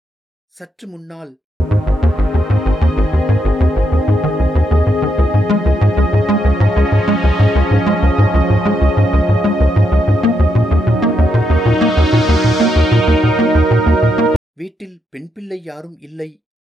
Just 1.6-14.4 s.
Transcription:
1.60 5.18 D#3 medium
1.60 5.18 C4 medium
1.60 11.16 G#4 medium
1.60 2.15 A#4 medium
1.60 14.36 D#5 medium
1.71 1.78 G#2 medium
1.86 1.94 G#1 loud
2.02 2.10 D#2 loud
2.18 2.26 G#1 loud
2.34 2.41 D#2 medium
2.50 2.57 G#2 medium
2.65 2.73 G#1 loud
2.81 2.89 D#2 loud
2.97 3.05 G#1 loud
3.13 3.20 D#2 medium
3.29 3.36 G#2 medium
3.44 3.52 G#1 loud
3.60 3.68 D#2 loud
3.76 3.84 G#1 medium
3.92 3.99 D#2 medium
4.08 4.15 G#2 medium
4.23 4.28 D#3 medium
4.39 4.47 C2 medium
4.55 4.62 D#2 loud
4.71 4.82 D#2 loud
4.86 4.91 G#2 medium
5.02 5.07 D#3 medium
5.18 5.26 C#2 loud
5.18 10.23 F3 medium
5.34 5.41 G#2 medium
5.41 12.25 C#4 medium
5.49 5.57 G#3 loud
5.65 5.73 C#2 medium
5.81 5.89 G#2 loud
5.97 6.04 C#2 loud
6.13 6.20 G#2 medium
6.28 6.36 G#3 loud
6.44 6.52 C#2 medium
6.60 6.68 G#2 loud
6.76 6.84 C#2 loud
6.92 6.99 G#2 medium
7.08 7.15 G#3 loud
7.23 7.31 C#2 loud
7.39 7.47 G#2 loud
7.55 7.63 C#2 loud
7.71 7.78 G#2 medium
7.86 7.94 G#3 loud
8.02 8.10 C#2 loud
8.18 8.26 G#2 loud
8.34 8.41 C#2 loud
8.50 8.57 G#2 medium
8.65 8.73 G#3 loud
8.81 8.89 C#2 loud
8.97 9.04 G#2 medium
9.13 9.20 C#2 loud
9.28 9.36 G#2 medium
9.44 9.52 G#3 loud
9.60 9.68 C#2 loud
9.76 9.84 G#2 loud
9.92 9.99 C#2 loud
10.07 10.15 G#2 medium
10.23 14.36 F#3 medium
10.23 10.31 A#3 loud
10.39 10.47 D#2 loud
10.55 10.62 A#2 medium
10.55 14.36 D#4 loud
10.71 10.78 D#2 loud
10.86 10.94 A#2 medium
10.86 14.36 A#4 medium
11.02 11.10 A#3 loud
11.18 11.26 D#2 loud
11.34 11.41 A#2 loud
11.49 11.57 D#2 loud
11.65 11.73 A#2 medium
11.81 11.89 A#3 loud
11.97 12.04 D#2 loud
12.12 12.20 A#2 loud
12.28 12.36 D#2 loud
12.44 12.52 A#2 medium
12.60 12.67 A#3 loud
12.75 12.83 D#2 loud
12.91 12.99 A#2 loud
13.07 13.15 D#2 loud
13.23 13.31 A#2 medium
13.39 13.46 A#3 loud
13.55 13.62 D#2 loud
13.71 13.78 A#2 loud
13.86 13.94 D#2 loud
14.02 14.10 A#2 medium
14.18 14.26 A#3 loud

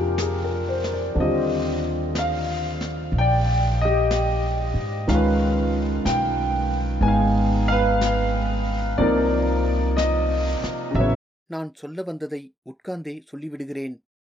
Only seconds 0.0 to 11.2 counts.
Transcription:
0.00 1.12 F2 medium
0.00 1.15 C3 soft
0.00 1.16 F3 soft
0.00 1.18 A#3 soft
0.00 1.19 D4 soft
0.00 1.20 F4 soft
0.00 0.29 G4 soft
0.00 0.43 A#4 medium
0.18 0.65 G#4 soft
0.18 brush sweep soft
0.18 snare soft
0.18 hi-hat pedal soft
0.44 0.86 A#4 soft
0.69 0.99 C5 soft
0.84 snare soft
0.93 1.28 D5 soft
1.15 3.09 D#2 medium
1.15 5.08 D3 soft
1.15 5.08 G3 soft
1.15 5.09 C4 soft
1.15 brush sweep soft
1.20 5.08 F4 soft
1.20 3.12 G4 soft
1.20 2.13 D#5 medium
2.15 3.11 F5 medium
2.15 brush sweep soft
2.15 snare soft
2.15 hi-hat pedal soft
2.81 snare soft
3.12 4.71 A#1 medium
3.12 brush sweep soft
3.18 5.08 D5 medium
3.18 3.83 G5 medium
3.81 5.08 G4 medium
3.81 5.06 D#5 medium
4.11 brush sweep soft
4.11 snare soft
4.11 hi-hat pedal soft
4.74 5.05 G#2 medium
5.07 6.01 C#2 medium
5.07 8.98 D#3 soft
5.07 6.99 G#3 soft
5.07 8.98 C#4 soft
5.07 8.99 F4 medium
5.07 6.09 F5 medium
5.07 brush sweep soft
5.07 snare soft
5.15 7.02 B4 medium
6.05 6.98 B1 medium
6.05 6.99 G5 medium
6.05 brush sweep soft
6.05 snare soft
6.05 hi-hat pedal soft
7.01 8.93 G#1 medium
7.01 8.97 G#3 soft
7.01 8.98 B3 soft
7.01 8.98 D#4 soft
7.01 7.63 G#5 medium
7.01 brush sweep soft
7.08 7.67 F5 medium
7.68 9.03 F5 loud
7.72 8.97 B4 medium
8.01 brush sweep soft
8.01 snare soft
8.01 hi-hat pedal soft
8.98 10.58 C2 medium
8.98 10.94 C3 medium
8.98 10.95 F3 soft
8.98 10.95 A#3 soft
8.98 10.95 D#4 medium
8.98 10.92 A#4 medium
8.98 9.99 D5 medium
8.98 brush sweep soft
9.97 10.98 D#5 medium
9.97 brush sweep soft
9.97 snare soft
9.97 hi-hat pedal soft
10.63 muted upright bass stroke soft
10.63 snare soft
10.91 11.15 A1 medium
10.91 11.15 C#3 soft
10.91 11.15 F#3 soft
10.95 11.15 B3 soft
10.95 11.15 E5 medium
10.95 brush sweep soft
11.00 11.15 E4 soft
11.00 11.15 C#5 medium

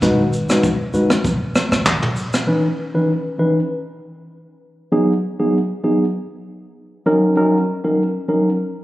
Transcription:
0.02 0.51 G#1 loud
0.02 0.22 G#3 loud
0.02 0.22 D#4 medium
0.02 0.22 F#4 medium
0.02 0.22 B4 loud
0.02 kick loud
0.02 hi-hat pedal medium
0.02 shaker medium
0.33 shaker medium
0.49 0.88 F#1 loud
0.49 0.67 G#3 medium
0.49 0.67 D#4 medium
0.49 0.67 F#4 medium
0.49 0.67 B4 medium
0.49 cross-stick medium
0.49 shaker medium
0.63 kick medium
0.63 shaker medium
0.94 1.20 D#1 medium
0.94 1.14 G#3 medium
0.94 1.14 D#4 medium
0.94 1.14 F#4 medium
0.94 1.14 B4 medium
0.94 shaker medium
1.10 cross-stick loud
1.10 shaker medium
1.25 1.66 D#1 loud
1.25 kick loud
1.25 shaker medium
1.55 cross-stick loud
1.55 shaker medium
1.72 1.99 G#1 medium
1.72 cross-stick medium
1.72 shaker medium
1.86 kick medium
1.86 cross-stick medium
1.86 clap medium
1.86 shaker medium
2.02 mid tom loud
2.16 open hi-hat medium
2.16 shaker medium
2.33 cross-stick medium
2.33 shaker medium
2.47 2.67 E3 medium
2.47 2.67 C#4 medium
2.47 2.67 D#4 medium
2.47 2.67 B4 medium
2.94 3.12 E3 medium
2.94 3.12 C#4 medium
2.94 3.12 D#4 medium
2.94 3.12 B4 medium
3.39 3.59 E3 medium
3.39 3.59 C#4 medium
3.39 3.59 D#4 medium
3.39 3.59 B4 medium
4.92 5.12 F#3 medium
4.92 5.12 B3 medium
4.92 5.12 D#4 medium
4.92 5.12 G#4 medium
5.39 5.57 F#3 medium
5.39 5.57 B3 medium
5.39 5.57 D#4 medium
5.39 5.57 G#4 medium
5.83 6.04 F#3 medium
5.83 6.04 B3 medium
5.83 6.04 D#4 medium
5.83 6.04 G#4 medium
7.06 7.34 F#3 medium
7.06 7.35 C#4 medium
7.06 7.35 D#4 medium
7.06 7.35 A#4 loud
7.36 7.57 F#3 medium
7.36 7.57 C#4 medium
7.36 7.57 D#4 medium
7.36 7.57 A#4 medium
7.84 8.02 F#3 medium
7.84 8.02 C#4 medium
7.84 8.02 D#4 medium
7.84 8.02 A#4 medium
8.28 8.48 F#3 medium
8.28 8.49 C#4 medium
8.28 8.49 D#4 medium
8.28 8.49 A#4 medium

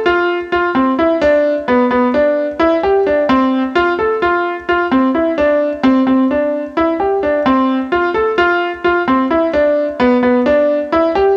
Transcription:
0.06 0.37 F4 medium
0.52 0.68 F4 medium
0.75 0.90 C4 medium
0.99 1.14 E4 medium
1.21 1.53 D4 medium
1.68 1.83 B3 medium
1.91 2.06 B3 medium
2.14 2.45 D4 medium
2.60 2.75 E4 medium
2.84 2.99 G4 medium
3.07 3.22 D4 medium
3.29 3.61 C4 medium
3.76 3.91 F4 medium
3.99 4.14 A4 medium
4.22 4.53 F4 medium
4.69 4.84 F4 medium
4.91 5.07 C4 medium
5.14 5.30 E4 medium
5.38 5.69 D4 medium
5.83 5.99 C4 medium
6.07 6.22 C4 medium
6.31 6.62 D4 medium
6.77 6.92 E4 medium
7.00 7.15 G4 medium
7.23 7.38 D4 medium
7.46 7.77 C4 medium
7.92 8.07 F4 medium
8.14 8.30 A4 medium
8.38 8.69 F4 medium
8.84 9.00 F4 medium
9.08 9.23 C4 medium
9.31 9.46 E4 medium
9.53 9.85 D4 medium
10.00 10.15 B3 medium
10.23 10.38 B3 medium
10.46 10.77 D4 medium
10.92 11.08 E4 medium
11.15 11.31 G4 medium

